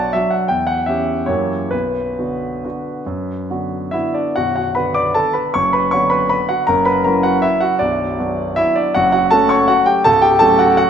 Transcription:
Already playing: B1 F#3 D4 F#4 D5 F#5 A5
0.13 F#3 D4 F#4 E5
0.30 F#5
0.48 E2 G5
0.67 F#5
0.86 E3 C#4 G4 E5
1.26 F#2 E3 A#3 G4 C#5
1.71 B1 B4
2.19 D3 B3 F#4
2.64 D3 B3 F#4
3.06 F#2
3.50 D3 B3 F#4
3.91 D3 B3 E4 F#4 E5
4.14 D4 D5
4.36 B0 B1 F#4 F#5
4.56 F#4 F#5
4.75 D3 B3 F#4 B4 B5
4.94 D5 D6
5.14 A4 A5
5.33 B4 B5
5.54 F#1 F#2 C#5 C#6
5.73 B4 B5
5.91 D3 B3 F#4 C#5 C#6
6.10 B4 B5
6.29 B4 B5
6.49 F#4 F#5
6.67 F#1 F#2 A#4 A#5
6.85 B4 B5
7.04 F#3 C#4 E4 A#4 A#5
7.23 F#4 F#5
7.42 E4 E5
7.61 F#4 F#5
7.79 B0 B1 D4 D5
8.19 F#3 B3 D4
8.56 E4 E5
8.75 D4 D5
8.94 F#1 F#2 F#4 F#5
9.12 F#4 F#5
9.31 F#3 A3 C#4 A4 A5
9.49 C#5 C#6
9.68 F#4 F#5
9.86 G4 G5
10.04 C#1 C#2 A4 A5
10.22 G4 G5
10.39 F#3 A3 C#4 A4 A5
10.59 F#4 F#5
10.77 F#4 F#5

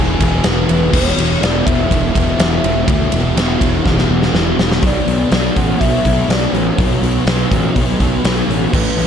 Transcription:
Already playing: E1 E2 B2 E3 G#5
0.19 E1 B2 E3, kick, ride
0.43 E1 E2 B2 E3 B4, snare, ride
0.68 E1 B2 E3, ride
0.92 E1 E2 B2 E3 C#5, kick, crash
1.17 E1 B2 E3, ride
1.40 E1 E2 B2 E3 D5, ride
1.44 snare
1.66 E1 B2 E3 E5, kick, ride
1.90 E1 E2 B2 E3, kick, ride
2.12 E1 B2 E3, kick, ride
2.37 E1 E2 B2 E3, snare, ride
2.62 E1 B2 E3, ride
2.86 D2 E2 B2 E3, kick, ride
3.11 E1 B2 E3, ride
3.35 E1 E2 B2 E3, snare, ride
3.61 E1 B2 E3, kick, ride
3.84 E1 E2 B2 E3, kick, snare
3.98 snare
4.09 E1 B2 E3
4.22 snare
4.32 E1 E2 B2 E3, snare
4.58 E1 B2 E3, snare
4.72 snare
4.81 B1 B2 F#3 B3, kick, open hi-hat
4.86 D5
5.07 B1, open hi-hat
5.30 B1 B2 F#3 B3, snare, open hi-hat
5.56 A1 F#5, kick, open hi-hat
5.79 B1 B2 F#3 B3 E5, kick, open hi-hat
6.04 B1 F#3 B3, kick, open hi-hat
6.29 B1 B2 F#3 B3 D5, snare, open hi-hat
6.52 A1 C#5, open hi-hat
6.77 B1 B2 F#3 B3, kick, open hi-hat
7.01 B1, open hi-hat
7.26 B1 B2 F#3 B3, snare, open hi-hat
7.51 A1, kick, open hi-hat
7.74 B1 B2 F#3 B3, kick, open hi-hat
7.99 B1 F#3 B3, kick, open hi-hat
8.24 B1 B2 F#3 B3, snare, open hi-hat
8.49 A1, open hi-hat
8.72 A1 A2 E3 A3 B4, kick, crash
8.97 A1, open hi-hat

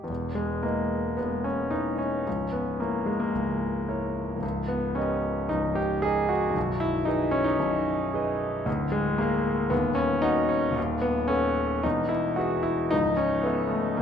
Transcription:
Already playing: G#4
0.04 E2
0.09 E1
0.35 G#3
0.63 A#3 E4 B4 D#5
1.17 E1 E2 B3
1.44 C#4
1.71 D#4 E4 B4 D#5
1.98 C#4
2.27 C#1 C#2
2.52 B3
2.80 A#3 E4 A#4 C#5
3.06 G#3
3.20 A#3
3.34 C#1 C#2
3.88 E4 A#4 C#5
4.36 C#1
4.42 C#2
4.68 B3
4.95 C#4 G4 A#4 D#5
5.49 C#1 C#2 D#4
5.75 G4
6.02 G4 G#4 A#4 D#5
6.29 F#4
6.50 B0
6.57 B1
6.80 E4
7.05 D#4 G#4 B4 D#5
7.31 C#4
7.44 D#4
7.59 B0 B1
8.14 G#4 B4 D#5
8.66 D1 D2
8.92 G#3
9.18 A#3 G#4 A#4 F5
9.70 D#1 D#2 B3
9.95 C#4
10.22 D#4 F#4 A#4 F#5
10.49 C#4
10.71 D#1
10.76 D#2
11.01 B3
11.28 C#4 A4 B4 F#5
11.83 E1 E2 D#4
12.09 E4
12.36 F#4 G#4 B4 E5
12.63 E4
12.91 C#1 C#2 D#4
13.17 C#4
13.43 B3 A4 C#5 E5
13.69 A3
13.97 A#3

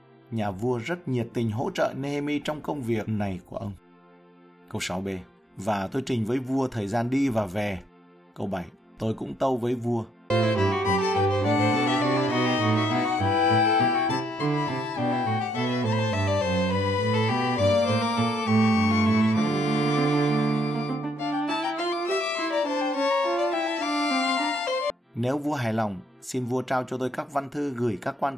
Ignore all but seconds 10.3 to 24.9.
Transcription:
Already playing: A2 F4 C5
10.42 E4
10.57 G2 E4 G4
10.72 F#4
10.86 F#2 G4 B5
11.01 A4 A5
11.15 G2 B4 G5
11.30 C5
11.44 A2 D4 D5 F#5
11.60 C5
11.73 B2 A4
11.87 G4 E5
12.01 C3 F#4 D5
12.16 E4
12.31 B2 D#4 F#4 D#5
12.46 G4
12.61 A2 F#4
12.76 F#4 E5
12.90 B2 E4 F#5
13.04 F#4
13.20 G2 E4 B4 G5
13.50 A2
13.65 A4
13.80 B2 G4
13.94 F#4
14.09 C3 E4 A5
14.39 D3 C6
14.54 B5
14.68 C3 A5
14.97 B2 D4 G5
15.12 E4
15.26 A2 F#4
15.40 G4 F#5
15.55 B2 A4 E5
15.69 B4
15.84 A2 C5 A5
15.92 B5
15.99 A5
16.13 G2 E5
16.28 D5
16.41 F#2 C5
16.71 G2 B4 B5
17.01 A2
17.14 A4
17.29 B2 G4
17.58 G2 A#3 D5 D6
17.87 A2 C5
18.02 A#4
18.17 A#2 A4
18.46 A2 A3 G4 C#6
18.76 G2
18.91 F4
19.06 A2 E4
19.36 D3 F3 F4 D6
19.52 G3
19.67 A3
19.82 A#3
19.97 C4
20.12 D4
20.27 A3
20.74 A#3
20.89 C4
21.03 D4
21.18 D4 F5
21.33 G5
21.48 E4 A5
21.63 G5 A#5
21.78 F4 F5 C6
21.92 D6
22.08 G4 E5 E6
22.23 D6
22.36 E4 C6
22.52 D5 A#5
22.65 D4 C5 A5
22.81 G5
22.95 C#4 C#5 A5
23.10 A#5
23.24 F4 A5
23.38 D5 A5
23.52 E4 E5 G5
23.67 A5
23.81 D4 F5 D6
24.10 C4
24.25 C6
24.39 D4 A#5
24.54 A5
24.67 C5 C6
24.82 D5

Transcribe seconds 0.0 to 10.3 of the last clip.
Nhà vua rất nhiệt tình hỗ trợ Nehemi trong công việc này của ông. Câu 6b Và tôi trình với vua thời gian đi và về. Câu 7 Tôi cũng tâu với vua